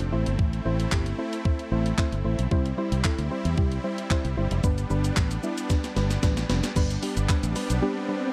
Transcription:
Already playing: supersaw synth F3 C4 D4 G4 A4
0.00 closed hi-hat
0.12 fingered electric bass A1, synth pluck A3 C4 E4 C5, supersaw synth A3 E4
0.26 fingered electric bass G1, closed hi-hat
0.39 fingered electric bass A1, kick
0.53 closed hi-hat
0.65 fingered electric bass A1, synth pluck A3 C4 E4 C5
0.80 closed hi-hat
0.92 fingered electric bass G1, synth pluck A3 C4 E4 G4, kick, clap
1.06 closed hi-hat
1.18 synth pluck A3 C4 E4 C5
1.33 closed hi-hat
1.45 synth pluck A3 C4 E4 C5, kick
1.59 closed hi-hat
1.71 fingered electric bass A1, synth pluck A3 C4 E4 C5
1.86 closed hi-hat
1.98 synth pluck A3 C4 E4 C5, kick, clap
2.12 fingered electric bass G1, closed hi-hat
2.24 fingered electric bass A1, synth pluck A3 C4 E4 C5
2.39 fingered electric bass B1, closed hi-hat
2.51 fingered electric bass C2, synth pluck G3 C4 E4 C5, supersaw synth G3 C4 E4, kick
2.66 closed hi-hat
2.78 synth pluck G3 C4 E4 C5
2.92 fingered electric bass C2, closed hi-hat
3.04 synth pluck G3 C4 E4 A4, kick, clap
3.18 fingered electric bass D2, closed hi-hat
3.31 synth pluck G3 C4 E4 C5
3.45 fingered electric bass E2, closed hi-hat
3.57 fingered electric bass C2, synth pluck G3 C4 E4 G4, kick
3.72 closed hi-hat
3.84 synth pluck G3 C4 E4 C5
3.98 closed hi-hat
4.10 synth pluck G3 C4 E4 C5, kick, clap
4.25 fingered electric bass C2, closed hi-hat
4.37 fingered electric bass G1, synth pluck G3 C4 E4 C5
4.51 fingered electric bass F1, closed hi-hat
4.64 synth pluck G3 B3 D4 B4, supersaw synth B3 D4, kick, shaker
4.78 closed hi-hat, shaker
4.90 fingered electric bass G1, synth pluck G3 B3 D4 B4, shaker
5.04 closed hi-hat, shaker
5.17 fingered electric bass A1, synth pluck G3 B3 D4 B4, kick, clap, shaker
5.31 closed hi-hat, shaker
5.43 synth pluck G3 B3 D4 E4, shaker
5.58 closed hi-hat, shaker
5.70 synth pluck G3 B3 D4 B4, kick, snare, shaker
5.84 snare, closed hi-hat, shaker
5.96 fingered electric bass G1, synth pluck G3 B3 D4 B4, snare, shaker
6.11 snare, closed hi-hat, shaker
6.23 fingered electric bass A1, synth pluck G3 B3 D4 B4, kick, snare, shaker
6.37 snare, closed hi-hat, shaker
6.49 fingered electric bass F1, synth pluck G3 B3 D4 B4, snare, shaker
6.63 snare, closed hi-hat, shaker
6.76 fingered electric bass G1, synth pluck G3 B3 D4 B4, supersaw synth G3 B3 D4, kick, crash, swell, shaker
6.90 closed hi-hat, shaker
7.02 synth pluck G3 B3 D4 G4, open hi-hat, shaker
7.17 fingered electric bass G1, closed hi-hat, shaker
7.29 synth pluck G3 B3 D4 B4, kick, clap, shaker
7.43 fingered electric bass A1, closed hi-hat, shaker
7.55 synth pluck G3 B3 D4 B4, open hi-hat, shaker
7.70 fingered electric bass B1, closed hi-hat, shaker
7.82 synth pluck G3 B3 D4 G4
8.09 synth pluck G3 B3 D4 B4

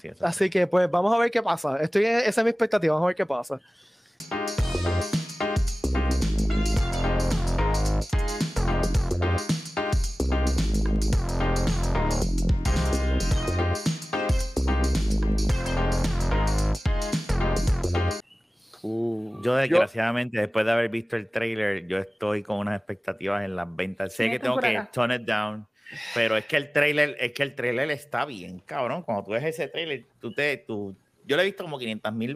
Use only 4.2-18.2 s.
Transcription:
4.20 closed hi-hat
4.31 grand piano G#3 D#4 F4 G4
4.48 closed hi-hat, tambourine
4.58 analog synth bass F1, analog synth lead D#5, kick, closed hi-hat, crash
4.75 wobble bass F2, tambourine
4.86 grand piano G#3 D#4 F4 G4
5.01 tambourine
5.13 snare, closed hi-hat, tambourine
5.29 closed hi-hat, tambourine
5.40 grand piano G#3 D#4 F4 G4
5.56 kick, closed hi-hat, tambourine
5.67 closed hi-hat, tambourine
5.84 wobble bass C2, closed hi-hat, tambourine
5.95 grand piano G#3 D#4 F4 G4
6.11 closed hi-hat, tambourine
6.21 wobble bass G#1, snare, closed hi-hat, tambourine
6.38 closed hi-hat, tambourine
6.50 analog synth lead F5
6.65 closed hi-hat, tambourine
6.76 analog synth bass F1, analog synth lead F5, kick, closed hi-hat
6.92 analog synth lead F5, closed hi-hat, tambourine
7.04 grand piano G#3 D#4 F4 G4
7.20 tambourine
7.30 analog synth bass F1, snare, closed hi-hat, tambourine
7.47 closed hi-hat, tambourine
7.58 analog synth bass G#1, grand piano G#3 D#4 F4 A#4
7.74 closed hi-hat, tambourine
7.85 closed hi-hat, tambourine
8.01 closed hi-hat, tambourine
8.09 grand piano G#3 D#4 F4 G#4, kick, closed hi-hat
8.19 closed hi-hat
8.28 closed hi-hat, tambourine
8.40 snare, closed hi-hat, tambourine
8.56 analog synth bass F1, closed hi-hat, tambourine
8.68 grand piano G#3 D#4 F4 G4
8.83 wobble bass F1, closed hi-hat, tambourine
8.94 analog synth bass F1, kick, closed hi-hat, tambourine
9.11 wobble bass F2, closed hi-hat, tambourine
9.22 grand piano G#3 D#4 F4 G4
9.38 tambourine
9.49 snare, closed hi-hat, tambourine
9.65 closed hi-hat, tambourine
9.77 grand piano G#3 D#4 F4 G4
9.92 kick, closed hi-hat, tambourine
10.04 closed hi-hat, tambourine
10.20 wobble bass C2, closed hi-hat, tambourine
10.31 grand piano G#3 D#4 F4 G4
10.47 closed hi-hat, tambourine
10.58 wobble bass G#1, snare, closed hi-hat, tambourine
10.74 closed hi-hat, tambourine
10.86 cross-stick
11.02 closed hi-hat, tambourine
11.13 analog synth bass F1, kick, closed hi-hat, tambourine
11.29 closed hi-hat, tambourine
11.40 grand piano G#3 D#4 F4 G4
11.56 closed hi-hat, tambourine
11.67 analog synth bass F1, snare, tambourine
11.83 closed hi-hat, tambourine
11.95 analog synth bass D#1, grand piano G#3 D#4 F4 A#4
12.11 closed hi-hat, tambourine
12.22 wobble bass F1, closed hi-hat, tambourine
12.38 closed hi-hat, tambourine
12.49 kick
12.65 analog synth bass C2, grand piano G#3 D#4 F4 G4, kick, closed hi-hat, tambourine
12.76 snare, closed hi-hat, tambourine
12.85 closed hi-hat
12.92 wobble bass C2, closed hi-hat, tambourine
12.95 closed hi-hat
13.20 wobble bass F1, closed hi-hat, tambourine
13.31 analog synth bass F1, analog synth lead D#5, kick, closed hi-hat, tambourine
13.47 wobble bass F2, closed hi-hat, tambourine
13.58 grand piano G#3 D#4 F4 G4
13.75 tambourine
13.85 snare, closed hi-hat, tambourine
14.02 closed hi-hat, tambourine
14.13 grand piano G#3 D#4 F4 G4, analog synth lead C5
14.29 analog synth lead C5, kick, closed hi-hat, tambourine
14.39 closed hi-hat, tambourine
14.56 wobble bass C2, closed hi-hat, tambourine
14.68 grand piano G#3 D#4 F4 G4
14.84 closed hi-hat, tambourine
14.95 wobble bass G#1, snare, closed hi-hat, tambourine
15.10 closed hi-hat, tambourine
15.23 cross-stick
15.38 tambourine
15.49 analog synth bass F1, analog synth lead C5, kick, closed hi-hat, tambourine
15.65 analog synth lead C5, closed hi-hat, tambourine
15.77 grand piano G#3 D#4 F4 G4
15.92 tambourine
16.04 analog synth bass F1, snare, closed hi-hat, tambourine
16.20 closed hi-hat, tambourine
16.31 analog synth bass G#1, grand piano G#3 D#4 F4 A#4
16.47 closed hi-hat, tambourine
16.58 closed hi-hat, tambourine
16.75 closed hi-hat, tambourine
16.86 grand piano G#3 D#4 F4 G#4, kick
17.02 closed hi-hat, tambourine
17.12 snare, closed hi-hat, tambourine
17.29 analog synth bass F1, closed hi-hat, tambourine
17.40 grand piano G#3 D#4 F4 G4
17.56 wobble bass F1, closed hi-hat, tambourine
17.67 analog synth bass F1, kick, closed hi-hat, tambourine
17.83 wobble bass F2, closed hi-hat, tambourine
17.95 grand piano G#3 D#4 F4 G4
18.11 tambourine

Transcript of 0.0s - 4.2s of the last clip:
Sí, eso Así que pues vamos a ver qué pasa. Estoy esa es mi expectativa, vamos a ver qué pasa.